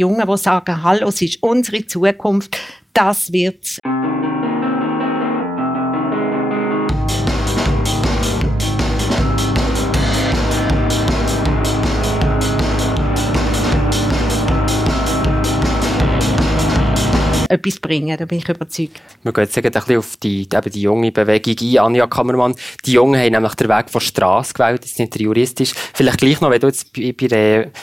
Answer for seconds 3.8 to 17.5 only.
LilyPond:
<<
  \new Staff \with { instrumentName = "Clean electric guitar" } { \clef bass \time 4/4 \key c \minor \tempo 4 = 158 c8 ees8 ees8 bes8 c'8 ees8 c'8 bes8 | f,8 c8 c8 ees8 aes8 c8 aes8 ees8 | ees8 g8 ees8 g8 bes8 ees8 bes8 g8 | aes,8 ees8 ees8 g8 c'8 ees8 c'8 g8 |
<c g bes ees'>8 <g bes ees'>8 <c g bes ees'>8 <c g bes ees'>8 <c g bes ees'>8 <g bes ees'>8 <c g bes ees'>8 <g bes ees'>8 | <f, c ees aes ees'>8 <ees aes ees'>8 <c ees aes ees'>8 <f, c ees aes ees'>8 <c ees aes ees'>8 <ees aes ees'>8 <f, c ees aes ees'>8 <ees aes ees'>8 | <ees g bes d'>8 <g bes d'>8 <ees g bes d'>8 <ees g bes d'>8 <ees g bes d'>8 <g bes d'>8 <ees g bes d'>8 <g bes d'>8 | <aes, ees g c' ees'>8 <g c' ees'>8 <ees g c' ees'>8 <aes, ees g c' ees'>8 <ees g c' ees'>8 <g c' ees'>8 <aes, ees g c' ees'>8 <g c' ees'>8 |
<c g bes ees'>8 <g bes ees'>8 <c g bes ees'>8 <c g bes ees'>8 <c g bes ees'>8 <g bes ees'>8 <c g bes ees'>8 <g bes ees'>8 | }
  \new Staff \with { instrumentName = "Picked electric bass" } { \clef bass \time 4/4 \key c \minor r1 | r1 | r1 | r1 |
r1 | r1 | r1 | r1 |
c,4 ees,4 c,8 c,8 ees,4 | }
  \new DrumStaff \with { instrumentName = "Drums" } \drummode { \time 4/4 r4 r4 r4 r4 | r4 r4 r4 r4 | bd8 hh8 <bd sn>8 hh16 sn16 bd8 hh8 <bd sn>8 hh8 | bd8 hh8 <bd sn>8 hh16 sn16 bd8 hh8 <bd sn>8 hh8 |
<cymc bd>8 hh8 <bd sn>8 hh8 bd8 hh8 <bd sn>8 hh8 | bd8 hh8 <bd sn>8 hh8 bd8 hh8 <bd sn>8 hh8 | bd8 hh8 <bd sn>8 hh16 sn16 bd8 hh8 <bd sn>8 hh8 | bd8 hh8 <bd sn>8 hh8 bd8 hh8 <bd sn>8 <hh sn>8 |
bd8 hh8 <bd sn>8 hh16 sn16 bd8 hh8 <bd sn>8 hh8 | }
>>